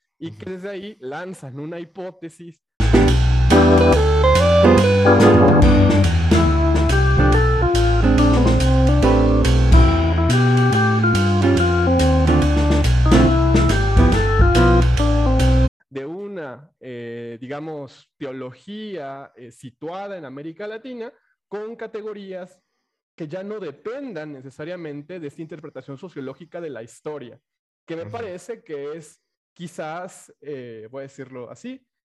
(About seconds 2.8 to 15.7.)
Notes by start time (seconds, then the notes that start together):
Already playing: A1
2.80 snare
2.93 E3 B3 D4 G4, snare
3.07 B1, ride
3.50 E2 E3 G3 B3 D4 E4 G4, hi-hat pedal, ride
3.78 B4, ride
3.92 D2, ride
3.97 A4
4.24 C5
4.35 F2, hi-hat pedal, ride
4.40 D5
4.63 G3 B3 F4 G#4 C5
4.76 G2, ride
4.83 B4
5.05 G3 B3 D4 F4 G#4
5.19 G#2 G3 B3 F4 G#4, snare, hi-hat pedal
5.34 floor tom
5.41 C#4
5.46 G#2 D4, floor tom
5.62 G2 E3 B3 D4, kick, crash
5.89 snare
6.04 E2, hi-hat pedal, ride
6.31 E4, snare, ride
6.46 D2
6.74 E4, snare
6.89 C2 G4, hi-hat pedal, ride
7.17 F3 A3 D4, kick
7.31 B1 A4, ride
7.59 B1 F4
7.73 A1, hi-hat pedal, ride
8.03 G#3 C4 D4
8.16 A#1 D4, ride
8.32 snare
8.36 B3
8.45 C4, snare
8.59 C2, hi-hat pedal, ride
8.87 D4, ride
9.01 A1 A3 C4 G4 B4, ride
9.44 B1, hi-hat pedal, ride
9.72 E4, kick, crash
9.87 E2
10.18 E4
10.29 B2, hi-hat pedal, ride
10.33 G4
10.57 ride
10.72 A2 G4, ride
11.04 F4
11.14 G2, hi-hat pedal, ride
11.42 G3 C#4 F4, ride
11.57 F2 F4, ride
11.87 C4
11.99 D#2, hi-hat pedal, ride
12.27 D3 A3 C4 D4 F4, ride
12.42 D2, ride
12.56 snare
12.70 snare
12.84 B1, hi-hat pedal, ride
13.06 D#4
13.11 D3 A3 C4 E4 F4, snare, ride
13.26 C2
13.54 E4, snare
13.69 G#1 G4, snare, hi-hat pedal, ride
13.97 F3 B3 E4, kick, ride
14.12 G1 A4, snare, ride
14.39 F4, kick
14.54 B1 F3 B3 E4, hi-hat pedal, ride
14.82 ride
14.97 A1 D4, ride
15.26 C4
15.39 B1, hi-hat pedal, ride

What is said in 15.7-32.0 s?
de una, eh, digamos, teología eh, situada en América Latina con categorías que ya no dependan necesariamente de esta interpretación sociológica de la historia, que me parece que es quizás, voy a decirlo así,